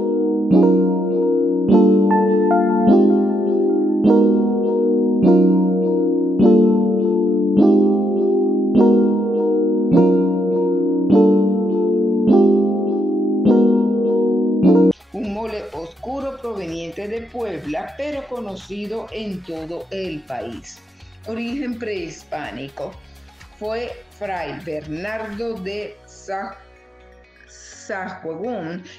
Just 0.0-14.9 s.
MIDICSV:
0, 0, Header, 1, 2, 480
1, 0, Start_track
1, 0, Tempo, 784314
1, 321, Time_signature, 6, 3, 24, 8
1, 9126, End_track
2, 0, Start_track
2, 0, Title_t, "FM electric piano"
2, 0, Program_c, 0, 5
2, 0, Control_c, 0, 64, 127
2, 0, Note_on_c, 0, 56, 64
2, 0, Note_on_c, 0, 59, 59
2, 0, Note_on_c, 0, 63, 55
2, 0, Note_on_c, 0, 66, 60
2, 0, Note_on_c, 0, 70, 71
2, 311, Note_on_c, 0, 54, 58
2, 318, Note_off_c, 0, 56, 0
2, 320, Note_on_c, 0, 61, 57
2, 321, Note_off_c, 0, 63, 0
2, 322, Note_off_c, 0, 59, 0
2, 327, Control_c, 0, 64, 0
2, 328, Note_on_c, 0, 63, 57
2, 331, Note_off_c, 0, 66, 0
2, 335, Note_off_c, 0, 70, 0
2, 337, Note_on_c, 0, 65, 59
2, 344, Note_on_c, 0, 68, 52
2, 372, Note_off_c, 0, 68, 0
2, 385, Note_on_c, 0, 70, 70
2, 442, Control_c, 0, 64, 127
2, 1032, Note_on_c, 0, 55, 69
2, 1036, Note_off_c, 0, 54, 0
2, 1040, Note_off_c, 0, 61, 0
2, 1041, Note_on_c, 0, 58, 63
2, 1044, Note_off_c, 0, 63, 0
2, 1048, Control_c, 0, 64, 0
2, 1049, Note_off_c, 0, 65, 0
2, 1050, Note_on_c, 0, 62, 64
2, 1058, Note_on_c, 0, 65, 62
2, 1066, Note_on_c, 0, 69, 73
2, 1073, Note_off_c, 0, 70, 0
2, 1163, Control_c, 0, 64, 127
2, 1289, Note_on_c, 0, 81, 61
2, 1508, Note_off_c, 0, 81, 0
2, 1534, Note_on_c, 0, 77, 61
2, 1751, Note_off_c, 0, 77, 0
2, 1756, Note_off_c, 0, 55, 0
2, 1757, Note_on_c, 0, 56, 61
2, 1761, Note_off_c, 0, 58, 0
2, 1764, Note_on_c, 0, 60, 60
2, 1765, Note_off_c, 0, 62, 0
2, 1769, Note_off_c, 0, 65, 0
2, 1770, Control_c, 0, 64, 0
2, 1773, Note_off_c, 0, 69, 0
2, 1773, Note_on_c, 0, 63, 59
2, 1782, Note_on_c, 0, 65, 59
2, 1792, Note_on_c, 0, 67, 64
2, 1878, Control_c, 0, 64, 127
2, 2466, Note_off_c, 0, 56, 0
2, 2474, Note_on_c, 0, 56, 66
2, 2482, Note_off_c, 0, 60, 0
2, 2483, Note_on_c, 0, 59, 64
2, 2484, Note_off_c, 0, 63, 0
2, 2489, Control_c, 0, 64, 0
2, 2491, Note_off_c, 0, 65, 0
2, 2491, Note_on_c, 0, 63, 64
2, 2496, Note_off_c, 0, 67, 0
2, 2500, Note_on_c, 0, 66, 65
2, 2508, Note_on_c, 0, 70, 76
2, 2605, Control_c, 0, 64, 127
2, 3197, Note_off_c, 0, 56, 0
2, 3198, Note_on_c, 0, 54, 59
2, 3202, Note_off_c, 0, 59, 0
2, 3206, Note_off_c, 0, 63, 0
2, 3207, Note_on_c, 0, 61, 56
2, 3208, Control_c, 0, 64, 0
2, 3210, Note_off_c, 0, 66, 0
2, 3214, Note_off_c, 0, 70, 0
2, 3215, Note_on_c, 0, 63, 58
2, 3223, Note_on_c, 0, 65, 59
2, 3231, Note_on_c, 0, 70, 64
2, 3330, Control_c, 0, 64, 127
2, 3913, Note_on_c, 0, 55, 65
2, 3919, Note_off_c, 0, 54, 0
2, 3922, Note_on_c, 0, 58, 60
2, 3924, Note_off_c, 0, 61, 0
2, 3928, Note_off_c, 0, 63, 0
2, 3929, Control_c, 0, 64, 0
2, 3932, Note_off_c, 0, 65, 0
2, 3932, Note_on_c, 0, 62, 62
2, 3936, Note_off_c, 0, 70, 0
2, 3940, Note_on_c, 0, 65, 58
2, 3950, Note_on_c, 0, 69, 68
2, 4042, Control_c, 0, 64, 127
2, 4632, Note_on_c, 0, 56, 59
2, 4637, Note_off_c, 0, 55, 0
2, 4641, Note_off_c, 0, 58, 0
2, 4642, Note_on_c, 0, 60, 58
2, 4646, Note_off_c, 0, 62, 0
2, 4648, Control_c, 0, 64, 0
2, 4650, Note_off_c, 0, 65, 0
2, 4650, Note_on_c, 0, 63, 57
2, 4655, Note_off_c, 0, 69, 0
2, 4658, Note_on_c, 0, 65, 57
2, 4667, Note_on_c, 0, 67, 68
2, 4747, Control_c, 0, 64, 127
2, 5347, Note_off_c, 0, 56, 0
2, 5354, Note_on_c, 0, 56, 65
2, 5361, Note_off_c, 0, 60, 0
2, 5362, Note_on_c, 0, 59, 56
2, 5365, Note_off_c, 0, 63, 0
2, 5369, Note_off_c, 0, 65, 0
2, 5369, Control_c, 0, 64, 0
2, 5372, Note_on_c, 0, 63, 60
2, 5374, Note_off_c, 0, 67, 0
2, 5380, Note_on_c, 0, 66, 62
2, 5389, Note_on_c, 0, 70, 74
2, 5475, Control_c, 0, 64, 127
2, 6068, Note_on_c, 0, 53, 48
2, 6077, Note_off_c, 0, 56, 0
2, 6077, Note_on_c, 0, 61, 55
2, 6079, Note_off_c, 0, 63, 0
2, 6081, Note_off_c, 0, 59, 0
2, 6087, Control_c, 0, 64, 0
2, 6087, Note_on_c, 0, 63, 54
2, 6090, Note_off_c, 0, 66, 0
2, 6093, Note_off_c, 0, 70, 0
2, 6093, Note_on_c, 0, 65, 55
2, 6101, Note_on_c, 0, 70, 73
2, 6108, Note_on_c, 0, 54, 60
2, 6114, Note_off_c, 0, 53, 0
2, 6212, Control_c, 0, 64, 127
2, 6792, Note_on_c, 0, 55, 67
2, 6797, Note_on_c, 0, 58, 61
2, 6799, Note_off_c, 0, 61, 0
2, 6804, Note_off_c, 0, 63, 0
2, 6807, Note_off_c, 0, 65, 0
2, 6807, Note_on_c, 0, 62, 63
2, 6809, Control_c, 0, 64, 0
2, 6811, Note_off_c, 0, 70, 0
2, 6814, Note_off_c, 0, 54, 0
2, 6815, Note_on_c, 0, 65, 63
2, 6824, Note_on_c, 0, 69, 72
2, 6906, Control_c, 0, 64, 127
2, 7512, Note_on_c, 0, 56, 62
2, 7516, Note_off_c, 0, 55, 0
2, 7519, Note_off_c, 0, 58, 0
2, 7521, Note_on_c, 0, 60, 58
2, 7523, Note_off_c, 0, 62, 0
2, 7527, Control_c, 0, 64, 0
2, 7528, Note_off_c, 0, 65, 0
2, 7529, Note_on_c, 0, 63, 55
2, 7532, Note_off_c, 0, 69, 0
2, 7538, Note_on_c, 0, 65, 56
2, 7546, Note_on_c, 0, 67, 69
2, 7632, Control_c, 0, 64, 127
2, 8226, Note_off_c, 0, 56, 0
2, 8233, Note_on_c, 0, 56, 67
2, 8240, Note_on_c, 0, 59, 66
2, 8241, Note_off_c, 0, 60, 0
2, 8242, Note_off_c, 0, 63, 0
2, 8249, Note_off_c, 0, 65, 0
2, 8249, Control_c, 0, 64, 0
2, 8249, Note_on_c, 0, 63, 57
2, 8253, Note_off_c, 0, 67, 0
2, 8258, Note_on_c, 0, 66, 60
2, 8266, Note_on_c, 0, 70, 73
2, 8340, Control_c, 0, 64, 127
2, 8953, Note_on_c, 0, 54, 65
2, 8957, Note_off_c, 0, 56, 0
2, 8960, Note_off_c, 0, 59, 0
2, 8962, Note_on_c, 0, 61, 59
2, 8965, Note_off_c, 0, 63, 0
2, 8967, Control_c, 0, 64, 0
2, 8969, Note_off_c, 0, 66, 0
2, 8971, Note_on_c, 0, 63, 59
2, 8973, Note_off_c, 0, 70, 0
2, 8981, Note_on_c, 0, 65, 60
2, 8989, Note_on_c, 0, 69, 58
2, 9014, Note_off_c, 0, 69, 0
2, 9028, Note_on_c, 0, 70, 66
2, 9084, Control_c, 0, 64, 127
2, 9126, Note_off_c, 0, 54, 0
2, 9126, Note_off_c, 0, 61, 0
2, 9126, Note_off_c, 0, 63, 0
2, 9126, Note_off_c, 0, 65, 0
2, 9126, Note_off_c, 0, 70, 0
2, 9126, End_track
0, 0, End_of_file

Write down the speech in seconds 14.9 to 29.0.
un mole oscuro proveniente de Puebla, pero conocido en todo el país origen prehispánico, fue Fray Bernardo de Sahagún,